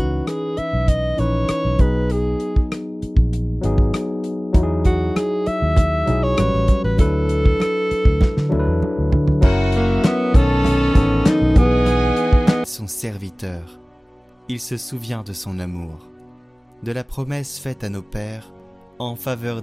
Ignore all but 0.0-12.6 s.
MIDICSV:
0, 0, Header, 1, 8, 480
1, 0, Start_track
1, 0, Tempo, 609756
1, 1655, Time_signature, 4, 2, 24, 8
1, 9951, End_track
2, 0, Start_track
2, 0, Title_t, "Violin section"
2, 0, Program_c, 0, 48
2, 7424, Note_on_c, 0, 78, 93
2, 7426, Note_on_c, 0, 66, 86
2, 7893, Note_off_c, 0, 78, 0
2, 7895, Note_off_c, 0, 66, 0
2, 8145, Note_on_c, 0, 81, 99
2, 8149, Note_on_c, 0, 69, 92
2, 8847, Note_off_c, 0, 81, 0
2, 8849, Note_off_c, 0, 69, 0
2, 9098, Note_on_c, 0, 80, 99
2, 9099, Note_on_c, 0, 68, 92
2, 9951, Note_off_c, 0, 68, 0
2, 9951, Note_off_c, 0, 80, 0
2, 9951, End_track
3, 0, Start_track
3, 0, Title_t, "French horn section"
3, 0, Program_c, 1, 60
3, 7425, Note_on_c, 1, 66, 66
3, 7426, Note_on_c, 1, 61, 79
3, 7428, Note_on_c, 1, 70, 67
3, 7428, Note_on_c, 1, 76, 82
3, 8136, Note_off_c, 1, 66, 0
3, 8137, Note_off_c, 1, 70, 0
3, 8137, Note_off_c, 1, 76, 0
3, 8140, Note_on_c, 1, 69, 67
3, 8141, Note_on_c, 1, 71, 72
3, 8142, Note_on_c, 1, 75, 83
3, 9084, Note_off_c, 1, 61, 0
3, 9086, Note_off_c, 1, 75, 0
3, 9089, Note_off_c, 1, 69, 0
3, 9089, Note_off_c, 1, 71, 0
3, 9095, Note_on_c, 1, 75, 83
3, 9096, Note_on_c, 1, 52, 74
3, 9097, Note_on_c, 1, 47, 71
3, 9097, Note_on_c, 1, 68, 73
3, 9951, Note_off_c, 1, 47, 0
3, 9951, Note_off_c, 1, 52, 0
3, 9951, Note_off_c, 1, 68, 0
3, 9951, Note_off_c, 1, 75, 0
3, 9951, End_track
4, 0, Start_track
4, 0, Title_t, "Alto saxophone"
4, 0, Program_c, 2, 65
4, 0, Note_on_c, 2, 66, 67
4, 215, Note_on_c, 2, 68, 74
4, 227, Note_off_c, 2, 66, 0
4, 458, Note_on_c, 2, 76, 84
4, 469, Note_off_c, 2, 68, 0
4, 697, Note_on_c, 2, 75, 91
4, 708, Note_off_c, 2, 76, 0
4, 938, Note_on_c, 2, 73, 83
4, 950, Note_off_c, 2, 75, 0
4, 1422, Note_on_c, 2, 71, 75
4, 1433, Note_off_c, 2, 73, 0
4, 1667, Note_on_c, 2, 68, 72
4, 1678, Note_off_c, 2, 71, 0
4, 2142, Note_off_c, 2, 68, 0
4, 3826, Note_on_c, 2, 66, 78
4, 4068, Note_on_c, 2, 68, 85
4, 4080, Note_off_c, 2, 66, 0
4, 4309, Note_on_c, 2, 76, 105
4, 4321, Note_off_c, 2, 68, 0
4, 4908, Note_on_c, 2, 73, 91
4, 4920, Note_off_c, 2, 76, 0
4, 5382, Note_off_c, 2, 73, 0
4, 5387, Note_on_c, 2, 71, 81
4, 5497, Note_off_c, 2, 71, 0
4, 5511, Note_on_c, 2, 69, 92
4, 6916, Note_off_c, 2, 69, 0
4, 7685, Note_on_c, 2, 58, 88
4, 7920, Note_on_c, 2, 59, 95
4, 7932, Note_off_c, 2, 58, 0
4, 8161, Note_on_c, 2, 61, 107
4, 8173, Note_off_c, 2, 59, 0
4, 8880, Note_on_c, 2, 63, 112
4, 8891, Note_off_c, 2, 61, 0
4, 9115, Note_on_c, 2, 59, 105
4, 9127, Note_off_c, 2, 63, 0
4, 9825, Note_off_c, 2, 59, 0
4, 9828, Note_on_c, 2, 59, 97
4, 9951, Note_off_c, 2, 59, 0
4, 9951, End_track
5, 0, Start_track
5, 0, Title_t, "Tine electric piano"
5, 0, Program_c, 3, 4
5, 0, Control_c, 3, 64, 127
5, 0, Note_on_c, 3, 52, 68
5, 0, Note_on_c, 3, 61, 65
5, 0, Note_on_c, 3, 63, 65
5, 0, Note_on_c, 3, 71, 78
5, 579, Note_off_c, 3, 52, 0
5, 584, Note_off_c, 3, 61, 0
5, 589, Note_off_c, 3, 63, 0
5, 618, Note_off_c, 3, 71, 0
5, 918, Note_on_c, 3, 52, 60
5, 929, Note_on_c, 3, 61, 53
5, 937, Note_on_c, 3, 63, 55
5, 948, Note_on_c, 3, 71, 66
5, 1399, Note_on_c, 3, 54, 60
5, 1407, Note_off_c, 3, 52, 0
5, 1407, Note_off_c, 3, 63, 0
5, 1407, Note_on_c, 3, 59, 61
5, 1412, Note_off_c, 3, 61, 0
5, 1417, Note_on_c, 3, 63, 57
5, 1421, Note_off_c, 3, 71, 0
5, 1425, Control_c, 3, 64, 0
5, 1426, Note_on_c, 3, 68, 66
5, 1546, Control_c, 3, 64, 127
5, 2262, Note_off_c, 3, 54, 0
5, 2266, Note_off_c, 3, 59, 0
5, 2270, Note_off_c, 3, 63, 0
5, 2275, Note_off_c, 3, 68, 0
5, 2845, Note_on_c, 3, 54, 75
5, 2855, Note_on_c, 3, 59, 67
5, 2866, Note_on_c, 3, 63, 64
5, 2876, Note_on_c, 3, 68, 80
5, 3493, Note_off_c, 3, 54, 0
5, 3498, Note_off_c, 3, 59, 0
5, 3503, Note_off_c, 3, 63, 0
5, 3508, Note_off_c, 3, 68, 0
5, 3565, Note_on_c, 3, 54, 77
5, 3575, Note_on_c, 3, 63, 72
5, 3582, Note_on_c, 3, 64, 76
5, 3591, Control_c, 3, 64, 0
5, 3594, Note_on_c, 3, 66, 69
5, 3639, Note_off_c, 3, 66, 0
5, 3646, Note_on_c, 3, 68, 87
5, 3721, Control_c, 3, 64, 127
5, 4427, Note_off_c, 3, 54, 0
5, 4432, Note_off_c, 3, 63, 0
5, 4435, Note_off_c, 3, 64, 0
5, 4467, Note_off_c, 3, 68, 0
5, 4770, Note_on_c, 3, 54, 67
5, 4779, Note_on_c, 3, 63, 59
5, 4788, Note_on_c, 3, 64, 58
5, 4800, Note_on_c, 3, 68, 70
5, 5006, Note_on_c, 3, 55, 69
5, 5014, Note_on_c, 3, 61, 61
5, 5017, Note_off_c, 3, 54, 0
5, 5021, Note_off_c, 3, 63, 0
5, 5025, Note_on_c, 3, 66, 58
5, 5026, Note_off_c, 3, 64, 0
5, 5031, Note_off_c, 3, 68, 0
5, 5033, Control_c, 3, 64, 0
5, 5034, Note_on_c, 3, 71, 74
5, 5162, Control_c, 3, 64, 127
5, 5442, Note_off_c, 3, 55, 0
5, 5445, Note_off_c, 3, 61, 0
5, 5451, Note_off_c, 3, 66, 0
5, 5455, Note_off_c, 3, 71, 0
5, 5491, Note_on_c, 3, 54, 71
5, 5503, Note_on_c, 3, 62, 64
5, 5511, Note_on_c, 3, 64, 63
5, 5512, Control_c, 3, 64, 0
5, 5520, Note_on_c, 3, 71, 75
5, 5644, Control_c, 3, 64, 127
5, 6350, Note_off_c, 3, 54, 0
5, 6356, Note_off_c, 3, 62, 0
5, 6360, Note_off_c, 3, 64, 0
5, 6365, Note_off_c, 3, 71, 0
5, 6686, Note_on_c, 3, 54, 81
5, 6696, Note_on_c, 3, 62, 72
5, 6705, Note_on_c, 3, 64, 77
5, 6713, Note_on_c, 3, 69, 71
5, 6760, Note_off_c, 3, 69, 0
5, 6764, Note_on_c, 3, 71, 87
5, 7334, Note_off_c, 3, 54, 0
5, 7339, Note_off_c, 3, 62, 0
5, 7343, Note_off_c, 3, 64, 0
5, 7373, Note_off_c, 3, 71, 0
5, 7408, Note_on_c, 3, 54, 84
5, 7417, Note_on_c, 3, 61, 81
5, 7427, Note_on_c, 3, 64, 79
5, 7433, Note_on_c, 3, 70, 91
5, 7435, Control_c, 3, 64, 0
5, 7580, Control_c, 3, 64, 127
5, 8127, Note_on_c, 3, 51, 75
5, 8135, Note_off_c, 3, 54, 0
5, 8136, Note_on_c, 3, 59, 68
5, 8139, Note_off_c, 3, 61, 0
5, 8144, Note_off_c, 3, 64, 0
5, 8147, Note_off_c, 3, 70, 0
5, 8147, Note_on_c, 3, 61, 70
5, 8151, Control_c, 3, 64, 0
5, 8155, Note_on_c, 3, 69, 82
5, 8279, Control_c, 3, 64, 127
5, 8560, Note_off_c, 3, 51, 0
5, 8564, Note_off_c, 3, 59, 0
5, 8570, Note_off_c, 3, 61, 0
5, 8574, Note_off_c, 3, 69, 0
5, 8609, Note_on_c, 3, 51, 74
5, 8618, Note_on_c, 3, 59, 63
5, 8628, Note_on_c, 3, 61, 67
5, 8638, Note_on_c, 3, 69, 80
5, 9085, Note_on_c, 3, 52, 75
5, 9087, Note_off_c, 3, 59, 0
5, 9093, Note_off_c, 3, 51, 0
5, 9096, Note_on_c, 3, 59, 65
5, 9103, Note_off_c, 3, 61, 0
5, 9105, Note_on_c, 3, 63, 65
5, 9108, Note_off_c, 3, 69, 0
5, 9108, Control_c, 3, 64, 0
5, 9113, Note_on_c, 3, 67, 66
5, 9157, Note_off_c, 3, 67, 0
5, 9167, Note_on_c, 3, 68, 83
5, 9244, Control_c, 3, 64, 127
5, 9942, Note_off_c, 3, 52, 0
5, 9948, Note_off_c, 3, 59, 0
5, 9951, Note_off_c, 3, 63, 0
5, 9951, Note_off_c, 3, 68, 0
5, 9951, End_track
6, 0, Start_track
6, 0, Title_t, "Fingered electric bass"
6, 0, Program_c, 4, 33
6, 0, Note_on_c, 4, 37, 86
6, 158, Note_off_c, 4, 37, 0
6, 577, Note_on_c, 4, 35, 69
6, 894, Note_off_c, 4, 35, 0
6, 935, Note_on_c, 4, 34, 75
6, 1147, Note_off_c, 4, 34, 0
6, 1298, Note_on_c, 4, 35, 69
6, 1402, Note_off_c, 4, 35, 0
6, 1416, Note_on_c, 4, 35, 79
6, 1841, Note_off_c, 4, 35, 0
6, 2494, Note_on_c, 4, 34, 72
6, 2815, Note_off_c, 4, 34, 0
6, 2865, Note_on_c, 4, 32, 76
6, 3075, Note_off_c, 4, 32, 0
6, 3582, Note_on_c, 4, 40, 104
6, 4007, Note_off_c, 4, 40, 0
6, 4425, Note_on_c, 4, 39, 81
6, 4743, Note_off_c, 4, 39, 0
6, 4787, Note_on_c, 4, 35, 75
6, 4998, Note_off_c, 4, 35, 0
6, 5028, Note_on_c, 4, 33, 84
6, 5132, Note_off_c, 4, 33, 0
6, 5148, Note_on_c, 4, 33, 81
6, 5252, Note_off_c, 4, 33, 0
6, 5385, Note_on_c, 4, 33, 81
6, 5491, Note_off_c, 4, 33, 0
6, 5504, Note_on_c, 4, 38, 100
6, 5929, Note_off_c, 4, 38, 0
6, 6342, Note_on_c, 4, 38, 80
6, 6449, Note_off_c, 4, 38, 0
6, 6593, Note_on_c, 4, 50, 91
6, 6695, Note_off_c, 4, 50, 0
6, 6710, Note_on_c, 4, 38, 89
6, 6814, Note_off_c, 4, 38, 0
6, 6830, Note_on_c, 4, 40, 85
6, 6934, Note_off_c, 4, 40, 0
6, 7073, Note_on_c, 4, 38, 79
6, 7175, Note_off_c, 4, 38, 0
6, 7195, Note_on_c, 4, 50, 84
6, 7402, Note_off_c, 4, 50, 0
6, 7426, Note_on_c, 4, 30, 102
6, 7849, Note_off_c, 4, 30, 0
6, 8146, Note_on_c, 4, 35, 95
6, 8568, Note_off_c, 4, 35, 0
6, 8627, Note_on_c, 4, 33, 88
6, 8836, Note_off_c, 4, 33, 0
6, 8985, Note_on_c, 4, 35, 84
6, 9089, Note_off_c, 4, 35, 0
6, 9103, Note_on_c, 4, 35, 94
6, 9525, Note_off_c, 4, 35, 0
6, 9951, End_track
7, 0, Start_track
7, 0, Title_t, "Muted fingered electric bass strokes"
7, 458, Note_on_c, 9, 29, 39
7, 537, Note_off_c, 9, 29, 0
7, 1176, Note_on_c, 9, 29, 37
7, 1255, Note_off_c, 9, 29, 0
7, 2382, Note_on_c, 9, 29, 40
7, 2461, Note_off_c, 9, 29, 0
7, 4308, Note_on_c, 9, 29, 40
7, 4387, Note_off_c, 9, 29, 0
7, 6230, Note_on_c, 9, 29, 43
7, 6308, Note_off_c, 9, 29, 0
7, 6950, Note_on_c, 9, 29, 45
7, 7029, Note_off_c, 9, 29, 0
7, 8869, Note_on_c, 9, 29, 48
7, 8948, Note_off_c, 9, 29, 0
7, 9951, End_track
8, 0, Start_track
8, 0, Title_t, "Drums"
8, 214, Note_on_c, 9, 42, 63
8, 216, Note_on_c, 9, 37, 85
8, 293, Note_off_c, 9, 42, 0
8, 294, Note_off_c, 9, 37, 0
8, 449, Note_on_c, 9, 42, 48
8, 528, Note_off_c, 9, 42, 0
8, 693, Note_on_c, 9, 36, 74
8, 694, Note_on_c, 9, 42, 79
8, 772, Note_off_c, 9, 36, 0
8, 773, Note_off_c, 9, 42, 0
8, 930, Note_on_c, 9, 42, 56
8, 1009, Note_off_c, 9, 42, 0
8, 1168, Note_on_c, 9, 42, 83
8, 1172, Note_on_c, 9, 37, 93
8, 1247, Note_off_c, 9, 42, 0
8, 1250, Note_off_c, 9, 37, 0
8, 1407, Note_on_c, 9, 42, 52
8, 1411, Note_on_c, 9, 36, 88
8, 1485, Note_off_c, 9, 42, 0
8, 1490, Note_off_c, 9, 36, 0
8, 1650, Note_on_c, 9, 42, 75
8, 1729, Note_off_c, 9, 42, 0
8, 1887, Note_on_c, 9, 42, 64
8, 1966, Note_off_c, 9, 42, 0
8, 2017, Note_on_c, 9, 36, 70
8, 2096, Note_off_c, 9, 36, 0
8, 2139, Note_on_c, 9, 42, 59
8, 2140, Note_on_c, 9, 37, 89
8, 2217, Note_off_c, 9, 42, 0
8, 2219, Note_off_c, 9, 37, 0
8, 2379, Note_on_c, 9, 42, 49
8, 2458, Note_off_c, 9, 42, 0
8, 2491, Note_on_c, 9, 36, 76
8, 2570, Note_off_c, 9, 36, 0
8, 2622, Note_on_c, 9, 42, 83
8, 2701, Note_off_c, 9, 42, 0
8, 2861, Note_on_c, 9, 42, 60
8, 2939, Note_off_c, 9, 42, 0
8, 2976, Note_on_c, 9, 36, 78
8, 3054, Note_off_c, 9, 36, 0
8, 3099, Note_on_c, 9, 42, 84
8, 3102, Note_on_c, 9, 37, 100
8, 3178, Note_off_c, 9, 42, 0
8, 3181, Note_off_c, 9, 37, 0
8, 3336, Note_on_c, 9, 42, 57
8, 3415, Note_off_c, 9, 42, 0
8, 3577, Note_on_c, 9, 36, 87
8, 3578, Note_on_c, 9, 42, 80
8, 3578, Note_on_c, 9, 62, 48
8, 3656, Note_off_c, 9, 36, 0
8, 3656, Note_off_c, 9, 62, 0
8, 3657, Note_off_c, 9, 42, 0
8, 3815, Note_on_c, 9, 42, 65
8, 3821, Note_on_c, 9, 36, 75
8, 3893, Note_off_c, 9, 42, 0
8, 3900, Note_off_c, 9, 36, 0
8, 4062, Note_on_c, 9, 63, 54
8, 4064, Note_on_c, 9, 42, 65
8, 4065, Note_on_c, 9, 37, 89
8, 4141, Note_off_c, 9, 63, 0
8, 4143, Note_off_c, 9, 42, 0
8, 4144, Note_off_c, 9, 37, 0
8, 4300, Note_on_c, 9, 42, 52
8, 4305, Note_on_c, 9, 62, 28
8, 4379, Note_off_c, 9, 42, 0
8, 4384, Note_off_c, 9, 62, 0
8, 4538, Note_on_c, 9, 62, 47
8, 4538, Note_on_c, 9, 64, 67
8, 4544, Note_on_c, 9, 36, 80
8, 4546, Note_on_c, 9, 42, 85
8, 4617, Note_off_c, 9, 62, 0
8, 4617, Note_off_c, 9, 64, 0
8, 4623, Note_off_c, 9, 36, 0
8, 4624, Note_off_c, 9, 42, 0
8, 4781, Note_on_c, 9, 42, 58
8, 4782, Note_on_c, 9, 62, 42
8, 4782, Note_on_c, 9, 64, 62
8, 4860, Note_off_c, 9, 42, 0
8, 4860, Note_off_c, 9, 62, 0
8, 4860, Note_off_c, 9, 64, 0
8, 5018, Note_on_c, 9, 42, 84
8, 5021, Note_on_c, 9, 37, 103
8, 5024, Note_on_c, 9, 63, 65
8, 5097, Note_off_c, 9, 42, 0
8, 5100, Note_off_c, 9, 37, 0
8, 5102, Note_off_c, 9, 63, 0
8, 5149, Note_on_c, 9, 37, 29
8, 5227, Note_off_c, 9, 37, 0
8, 5258, Note_on_c, 9, 42, 60
8, 5260, Note_on_c, 9, 63, 64
8, 5262, Note_on_c, 9, 36, 77
8, 5337, Note_off_c, 9, 42, 0
8, 5339, Note_off_c, 9, 63, 0
8, 5341, Note_off_c, 9, 36, 0
8, 5497, Note_on_c, 9, 62, 51
8, 5501, Note_on_c, 9, 36, 90
8, 5502, Note_on_c, 9, 42, 83
8, 5576, Note_off_c, 9, 62, 0
8, 5580, Note_off_c, 9, 36, 0
8, 5580, Note_off_c, 9, 42, 0
8, 5740, Note_on_c, 9, 42, 67
8, 5818, Note_off_c, 9, 42, 0
8, 5869, Note_on_c, 9, 36, 79
8, 5947, Note_off_c, 9, 36, 0
8, 5983, Note_on_c, 9, 63, 54
8, 5994, Note_on_c, 9, 42, 66
8, 5995, Note_on_c, 9, 37, 91
8, 6062, Note_off_c, 9, 63, 0
8, 6072, Note_off_c, 9, 42, 0
8, 6074, Note_off_c, 9, 37, 0
8, 6227, Note_on_c, 9, 42, 57
8, 6306, Note_off_c, 9, 42, 0
8, 6339, Note_on_c, 9, 36, 81
8, 6418, Note_off_c, 9, 36, 0
8, 6460, Note_on_c, 9, 62, 50
8, 6460, Note_on_c, 9, 64, 65
8, 6468, Note_on_c, 9, 36, 80
8, 6469, Note_on_c, 9, 38, 47
8, 6539, Note_off_c, 9, 62, 0
8, 6539, Note_off_c, 9, 64, 0
8, 6546, Note_off_c, 9, 36, 0
8, 6548, Note_off_c, 9, 38, 0
8, 6588, Note_on_c, 9, 38, 45
8, 6667, Note_off_c, 9, 38, 0
8, 6706, Note_on_c, 9, 48, 59
8, 6706, Note_on_c, 9, 62, 45
8, 6784, Note_off_c, 9, 62, 0
8, 6785, Note_off_c, 9, 48, 0
8, 6947, Note_on_c, 9, 63, 68
8, 7026, Note_off_c, 9, 63, 0
8, 7181, Note_on_c, 9, 63, 62
8, 7183, Note_on_c, 9, 43, 87
8, 7260, Note_off_c, 9, 63, 0
8, 7261, Note_off_c, 9, 43, 0
8, 7302, Note_on_c, 9, 43, 78
8, 7380, Note_off_c, 9, 43, 0
8, 7416, Note_on_c, 9, 62, 54
8, 7421, Note_on_c, 9, 36, 100
8, 7421, Note_on_c, 9, 49, 89
8, 7495, Note_off_c, 9, 62, 0
8, 7500, Note_off_c, 9, 36, 0
8, 7500, Note_off_c, 9, 49, 0
8, 7653, Note_on_c, 9, 42, 77
8, 7732, Note_off_c, 9, 42, 0
8, 7905, Note_on_c, 9, 42, 73
8, 7905, Note_on_c, 9, 63, 65
8, 7906, Note_on_c, 9, 38, 104
8, 7906, Note_on_c, 9, 39, 86
8, 7984, Note_off_c, 9, 42, 0
8, 7984, Note_off_c, 9, 63, 0
8, 7985, Note_off_c, 9, 38, 0
8, 7985, Note_off_c, 9, 39, 0
8, 8142, Note_on_c, 9, 36, 102
8, 8146, Note_on_c, 9, 42, 60
8, 8221, Note_off_c, 9, 36, 0
8, 8225, Note_off_c, 9, 42, 0
8, 8380, Note_on_c, 9, 62, 50
8, 8380, Note_on_c, 9, 64, 73
8, 8389, Note_on_c, 9, 42, 96
8, 8458, Note_off_c, 9, 62, 0
8, 8458, Note_off_c, 9, 64, 0
8, 8468, Note_off_c, 9, 42, 0
8, 8622, Note_on_c, 9, 36, 85
8, 8623, Note_on_c, 9, 42, 68
8, 8623, Note_on_c, 9, 62, 50
8, 8623, Note_on_c, 9, 64, 65
8, 8701, Note_off_c, 9, 36, 0
8, 8701, Note_off_c, 9, 42, 0
8, 8702, Note_off_c, 9, 62, 0
8, 8702, Note_off_c, 9, 64, 0
8, 8859, Note_on_c, 9, 42, 103
8, 8860, Note_on_c, 9, 63, 73
8, 8862, Note_on_c, 9, 38, 111
8, 8866, Note_on_c, 9, 39, 86
8, 8937, Note_off_c, 9, 42, 0
8, 8939, Note_off_c, 9, 63, 0
8, 8941, Note_off_c, 9, 38, 0
8, 8945, Note_off_c, 9, 39, 0
8, 9098, Note_on_c, 9, 42, 67
8, 9100, Note_on_c, 9, 36, 104
8, 9103, Note_on_c, 9, 63, 72
8, 9176, Note_off_c, 9, 42, 0
8, 9178, Note_off_c, 9, 36, 0
8, 9182, Note_off_c, 9, 63, 0
8, 9337, Note_on_c, 9, 62, 56
8, 9339, Note_on_c, 9, 42, 85
8, 9416, Note_off_c, 9, 62, 0
8, 9418, Note_off_c, 9, 42, 0
8, 9575, Note_on_c, 9, 42, 74
8, 9654, Note_off_c, 9, 42, 0
8, 9703, Note_on_c, 9, 36, 89
8, 9782, Note_off_c, 9, 36, 0
8, 9818, Note_on_c, 9, 63, 65
8, 9823, Note_on_c, 9, 42, 76
8, 9824, Note_on_c, 9, 39, 84
8, 9825, Note_on_c, 9, 38, 111
8, 9897, Note_off_c, 9, 63, 0
8, 9902, Note_off_c, 9, 42, 0
8, 9903, Note_off_c, 9, 38, 0
8, 9903, Note_off_c, 9, 39, 0
8, 9951, End_track
0, 0, End_of_file